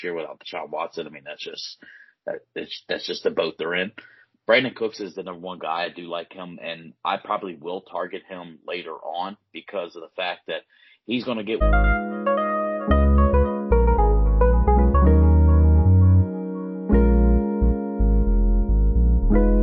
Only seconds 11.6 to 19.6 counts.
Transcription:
Already playing: G#1 G#3 D#4 F4 B4
11.73 F5
11.84 F5
12.26 C#5
12.37 D#5
12.87 C#2 G#3 C#4 F4 D#5
12.92 B4
13.18 C#5
13.32 C#2 B4
13.70 A#1 A#4
13.87 A#4
13.97 G#1 G#4
14.39 A#1 B4
14.66 B1 G#4
14.76 G#3 C#4 F4 B4
14.93 C#2 C#5
15.02 D#2 F#3 C#4 D#4
15.07 A#4
15.85 F#2
16.89 A#1 G#3 C#4 F4
16.94 A#4
17.61 A#1
17.99 G#1
18.26 F1
18.68 G#1
18.94 A#1
19.21 D#1
19.30 F1 G#3 D#4 F4
19.35 B4

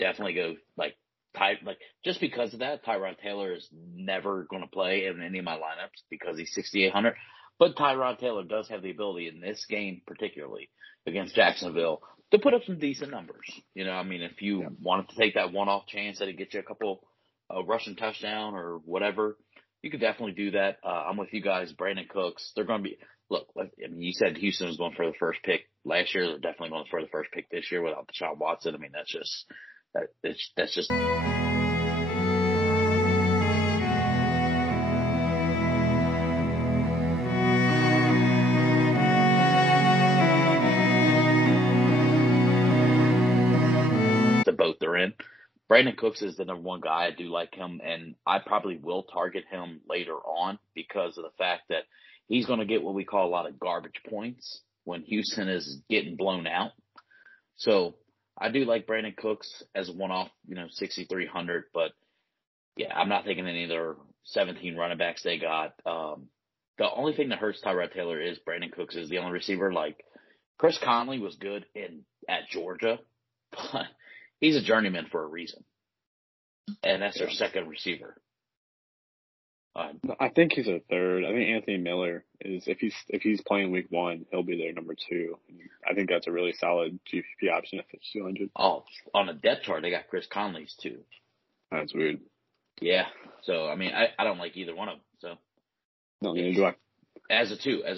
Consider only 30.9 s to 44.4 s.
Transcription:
Already playing: E2 E3 B3 B4
31.25 B2 G#3 G#4
31.69 E3 B3
32.12 F#2 F#3 B3 A4
32.55 D#3 A3
32.97 F#3 B3
33.40 D#3 A3 G#4
33.84 E2 B2 G#3 F#4
34.26 E3 B3
34.70 B2 G#3 E4
35.14 E3 B3
35.57 B2 G#3
35.99 E3 B3
36.43 B2 G#3
36.85 E3 B3
37.27 B2 F#3 B3 F#4
37.69 D#3 D#4
38.10 F#3 B3 D#4
38.54 D#3 D#4
38.96 C#3 F#3 A#3 F#4
39.38 E3 C#4
39.79 F#3 A#3
40.20 E3 C#4 E4
40.62 B2 F#3 B3 D#4
41.03 D#3 D#4
41.46 F#3 B3 C#4
41.88 D#3 D#4
42.29 F#3 B3
42.70 D#3 D#4
43.12 F#3 B3
43.53 D#3 D#4
43.95 A2 B3 A4
44.18 B2
44.40 D#3

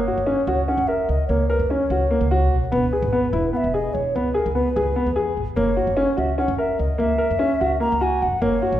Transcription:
Already playing: F#1 C#5
0.07 F#4
0.18 F#1
0.27 C#4
0.47 C#2 F#4
0.67 C#4 F#5
0.77 F#1
0.87 A#4 E5
1.09 C#2 D#5
1.28 C#2 A#3 C#5
1.49 A#4 B4
1.59 F#2
1.70 C#4 C#5
1.90 C#2 F#4
2.11 A#3
2.21 C#2
2.31 F#4
2.52 B1
2.72 E1 B3 B4
2.93 G#4
3.02 G#1
3.12 B3
3.33 E1 E4
3.53 B3 E5 F#5
3.64 E1
3.74 G#4 D#5
3.94 E1 C#5
4.15 C#2 B3 B4
4.34 G#4 A#4
4.46 C#2
4.55 B3 B4
4.76 C#2 G#4
4.96 B3
5.07 E2
5.16 G#4
5.37 G#1
5.56 F#1 A#3 C#5
5.76 F#4
5.87 F#1
5.97 C#4
6.17 C#2 F#4 E5
6.38 C#4 F#5
6.48 F#1
6.58 A#4 E5
6.79 C#2 D#5
6.98 C#2 A#3 E5
7.18 A#4
7.31 F#2
7.39 C#4
7.61 C#2 F#4
7.80 A#3 A#5
7.92 C#2
8.01 F#4 G#5
8.22 F#1 F#5
8.42 F#1 A#3 C#5
8.62 F#4
8.72 A#1

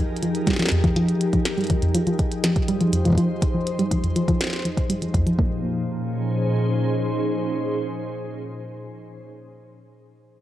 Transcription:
Already playing: F3 D#4 G4 G#4 A#4
0.17 closed hi-hat
0.23 F3, closed hi-hat
0.35 closed hi-hat
0.47 G3, kick, snare, closed hi-hat
0.50 snare
0.53 snare
0.56 F3, snare
0.59 snare, closed hi-hat
0.62 snare
0.66 snare
0.69 F2, snare, closed hi-hat
0.84 F3, kick, closed hi-hat
0.96 F3, closed hi-hat
1.09 closed hi-hat
1.21 closed hi-hat
1.33 F3, kick, closed hi-hat
1.45 snare, closed hi-hat
1.58 G3, closed hi-hat
1.61 closed hi-hat
1.64 closed hi-hat
1.67 closed hi-hat
1.70 F3, kick, closed hi-hat
1.82 F2, closed hi-hat
1.94 F3, closed hi-hat
2.07 F3, closed hi-hat
2.19 kick, closed hi-hat
2.32 closed hi-hat
2.44 F3, snare, closed hi-hat
2.55 C5, kick, closed hi-hat
2.68 G3, closed hi-hat
2.81 F3, closed hi-hat
2.93 F2, closed hi-hat
3.05 F3, kick, closed hi-hat
3.08 kick
3.10 kick
3.13 kick
3.15 F3, kick, closed hi-hat
3.42 kick, closed hi-hat
3.54 F3
3.67 closed hi-hat
3.79 G3, closed hi-hat
3.91 F3, kick, closed hi-hat
4.04 F2, closed hi-hat
4.16 F3, closed hi-hat
4.28 F3, kick, closed hi-hat
4.41 snare, closed hi-hat
4.44 snare
4.47 snare
4.50 snare
4.53 snare, closed hi-hat
4.56 snare
4.59 snare
4.62 F3, snare, closed hi-hat
4.77 kick, closed hi-hat
4.90 G3, closed hi-hat
5.02 F3, closed hi-hat
5.14 F2, kick, closed hi-hat
5.26 F3, closed hi-hat
5.39 A#2 A#3, kick
5.46 F3
5.78 C#4
5.85 D#4
5.93 G#4
6.00 C5

